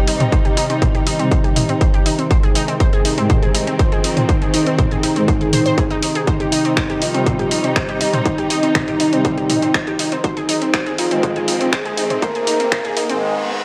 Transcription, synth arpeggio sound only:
0.07 D#4
0.20 C4
0.32 C5
0.45 G4
0.57 D#4
0.70 C4
0.82 C5
0.95 G4
1.07 D#4
1.19 C4
1.31 C5
1.44 G4
1.56 D#4
1.69 C4
1.81 C5
1.94 G4
2.06 D#4
2.19 C4
2.31 C5
2.43 G#4
2.55 D#4
2.68 C4
2.80 C5
2.93 G#4
3.05 D#4
3.18 C4
3.30 C5
3.43 G#4
3.55 D#4
3.67 C4
3.79 C5
3.92 G#4
4.04 D#4
4.17 C4
4.29 C5
4.42 G#4
4.54 D#4
4.67 C4
4.79 C5
4.91 G#4
5.03 D#4
5.16 C4
5.28 C5
5.41 G#4
5.53 C5
5.66 C5
5.78 G#4
5.91 D#4
6.03 D#4
6.15 G#4
6.27 C5
6.40 G4
6.52 D#4
6.65 C4
6.77 C5
6.90 G4
7.02 D#4
7.14 C4
7.26 C5
7.39 G4
7.51 D#4
7.64 C4
7.76 C5
7.89 G4
8.01 D#4
8.14 C4
8.26 C5
8.38 G4
8.50 D#4
8.63 C4
8.75 C5
8.88 G4
9.00 D#4
9.13 C4
9.25 C5
9.38 G4
9.50 D#4
9.62 C4
9.74 C5
9.87 G4
9.99 D#4
10.12 C4
10.24 C5
10.37 G#4
10.49 D#4
10.62 C4
10.74 C5
10.86 G#4
10.98 D#4
11.11 C4
11.23 C5
11.36 G#4
11.48 D#4
11.61 C4
11.73 C5
11.86 G#4
11.98 D#4
12.10 C4
12.22 C5
12.35 G#4
12.47 D#4
12.60 C4
12.72 C5
12.85 G#4
12.97 D#4
13.09 C4

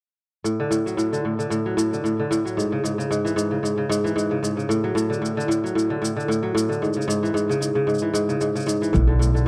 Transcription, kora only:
0.44 A2
0.60 D3
0.71 A2
0.86 F#3
0.97 A2
1.13 D3
1.25 A2
1.39 D3
1.50 A2
1.66 F#3
1.77 A2
1.93 D3
2.04 A2
2.20 D3
2.31 A2
2.45 F#3
2.57 G#2
2.72 C#3
2.84 G#2
2.98 C#3
3.11 G#2
3.25 E3
3.36 G#2
3.51 C#3
3.63 G#2
3.78 C#3
3.89 G#2
4.04 E3
4.16 G#2
4.31 C#3
4.43 G#2
4.57 C#3
4.69 A2
4.84 F#3
4.95 A2
5.10 D3
5.22 A2
5.37 D3
5.48 A2
5.64 F#3
5.75 A2
5.90 D3
6.02 A2
6.17 D3
6.28 A2
6.43 F#3
6.55 A2
6.69 D3
6.82 G#2
6.96 C#3
7.08 G#2
7.23 E3
7.34 G#2
7.49 C#3
7.61 G#2
7.75 C#3
7.87 G#2
8.02 E3
8.14 G#2
8.29 C#3
8.41 G#2
8.55 C#3
8.67 G#2
8.82 E3
8.93 A2
9.08 D3
9.19 A2
9.34 D3

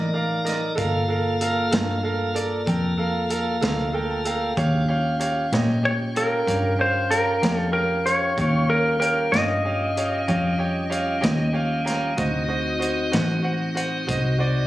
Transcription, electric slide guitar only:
5.85 C#5
6.17 A#4
6.81 C5
7.11 A#4
7.58 A4
7.73 A#4
8.06 C#5
8.70 A#4
9.00 A#4
9.32 D#5

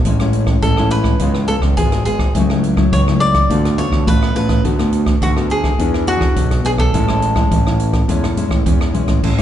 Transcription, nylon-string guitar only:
0.06 A2 G#3 C#4 E4
0.21 G#3 C#4 E4
0.64 E3
0.78 G#3 C#4 E4
1.21 C#3 G#3 B3 F4
1.49 G#3 B3 F4
1.78 G#2 G#3 B3 F4
2.06 G#3 B3 F4
2.35 C#3 F#3 A3 E4
2.50 F#3 A3 E4
2.77 F#3 A3 E4
2.93 C#3
3.08 F#3 A3 E4
3.50 D3 A3 B3 F4
3.78 A3 B3 F4
4.07 A2 A3 B3 F4
4.35 A3 B3 F4
4.64 D3 A3 B3 F#4
4.78 A3 B3 F#4
5.22 D3
5.37 A3 B3 F#4
5.79 E3 B3 D4 G#4
6.08 B3 D4 G#4
6.37 B2
6.64 B3 D4 G#4
6.93 A2 G#3 C#4 E4
7.09 G#3 C#4 E4
7.36 G#3 C#4 E4
7.52 E3
7.67 C#4 E4
8.08 A2 G#3 C#4 E4
8.37 G#3 C#4 E4
8.65 E3
8.94 G#3 C#4 E4
9.23 A2 G#3 C#4 E4
9.38 G#3 C#4 E4

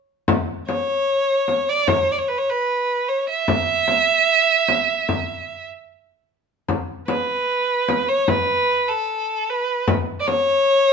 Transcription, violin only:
0.68 C#5
1.69 D5
1.88 C#5
2.12 D5
2.18 C#5
2.28 B4
2.38 C#5
2.49 B4
3.09 C#5
3.29 E5
7.07 B4
8.08 C#5
8.28 B4
8.88 A4
9.49 B4
10.20 D5
10.27 C#5

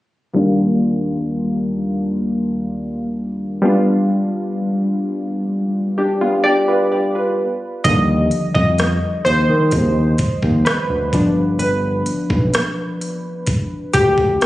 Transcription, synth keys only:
0.34 D#2 G3 A#3 D4 F4
3.62 G3 B3 D4 F4
5.98 D4 G4
6.21 B3 F4
6.44 D4 G4 D5
6.68 F4 B4
6.92 G4 D5
7.15 F4 B4
7.84 D3 F3 G3 D#5
8.54 D#5
9.25 C5
10.65 B4
11.13 F3 B3 D4
11.59 B4
13.94 G4

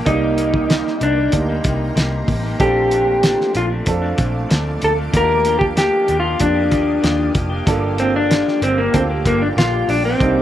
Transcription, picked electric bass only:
0.06 C2
1.01 C2
1.33 D2
1.65 C2
1.96 C2
2.28 A1
2.60 A#1
3.55 A#1
3.87 F2
4.19 A#1
4.51 D2
4.83 D2
5.14 D#2
6.09 D#2
6.40 F2
6.72 D#2
7.04 D#2
7.35 F1
7.67 G1
8.62 G1
8.94 D2
9.25 G1
9.57 A#1
9.88 A#1
10.21 C2

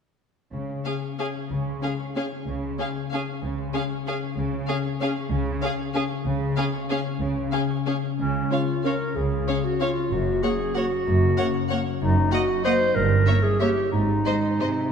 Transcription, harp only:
0.53 C#3
0.69 C#4
0.85 G#4
1.02 C#5
1.19 G#4
1.35 C#4
1.51 C#3
1.66 G#3
1.83 G#4
1.99 C#5
2.16 G#4
2.32 C#4
2.47 C#3
2.63 G#3
2.79 G#4
2.95 C#5
3.12 G#4
3.28 C#4
3.42 C#3
3.58 G#3
3.74 G#4
3.91 C#5
4.08 G#4
4.23 C#4
4.38 C#3
4.53 C#4
4.69 G#4
4.85 C#5
5.01 G#4
5.17 C#4
5.31 C#3
5.46 G#3
5.62 G#4
5.79 C#5
5.95 G#4
6.11 C#4
6.26 C#3
6.41 G#3
6.57 G#4
6.73 C#5
6.90 G#4
7.06 C#4
7.21 C#3
7.37 G#3
7.53 G#4
7.70 C#5
7.87 G#4
8.04 C#4
8.20 C#3
8.35 C#4
8.51 F4
8.68 C#5
8.85 F4
9.01 C#4
9.16 C#3
9.32 G#3
9.48 F4
9.64 C#5
9.81 F4
9.97 C#4
10.12 F#2
10.27 C#4
10.43 F#4
10.59 C#5
10.76 F#4
10.91 C#4
11.06 F#2
11.22 C#3
11.37 F#4
11.54 C#5
11.70 F#4
11.86 C#4
12.01 F#2
12.16 D#4
12.33 F#4
12.49 D#5
12.65 F#4
12.81 D#4
12.96 G2
13.11 C#4
13.27 E4
13.44 C#5
13.60 E4
13.77 C#4
13.93 G#2
14.08 C4
14.25 D#4
14.43 C5
14.60 D#4
14.76 C4

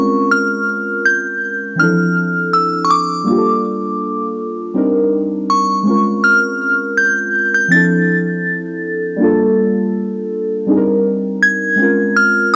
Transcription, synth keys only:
Already playing: G#3 C4 C#4 F4 A#4
1.75 E3 C4 D4
1.81 F3 E4 A4
3.24 G3 A#3 D4
3.29 F4 G4
3.38 A4
4.74 G3 C4 D4 D#4 A#4
5.83 G#3 C4 C#4
5.89 F4 A#4
7.68 F3 C4 D4
7.74 E4 A4
9.16 G3 A#3 D4
9.22 F4 A4
10.66 G3 C4 D4 D#4 G#4
10.77 A#4
11.76 G#3 C4 C#4
11.81 F4 A#4

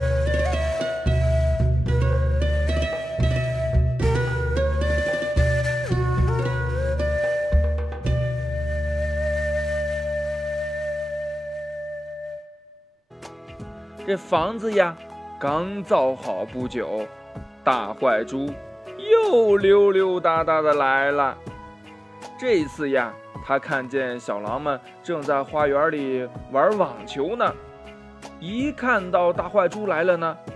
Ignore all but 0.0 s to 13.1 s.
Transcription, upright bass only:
Already playing: D2
1.06 D2
1.60 D2
1.86 D2
3.20 D2
3.74 D2
4.02 D2
5.36 D2
5.91 D2
6.18 D2
7.52 D2
8.06 D2

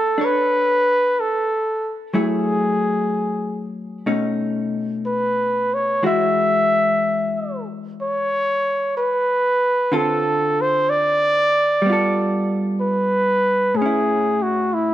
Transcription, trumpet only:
Already playing: A4
0.25 B4
1.20 A4
2.15 G#4
5.06 B4
5.74 C#5
6.06 E5
8.02 C#5
8.97 B4
9.95 A4
10.61 C5
10.89 D5
12.81 B4
13.76 G#4
14.42 F#4
14.74 E4

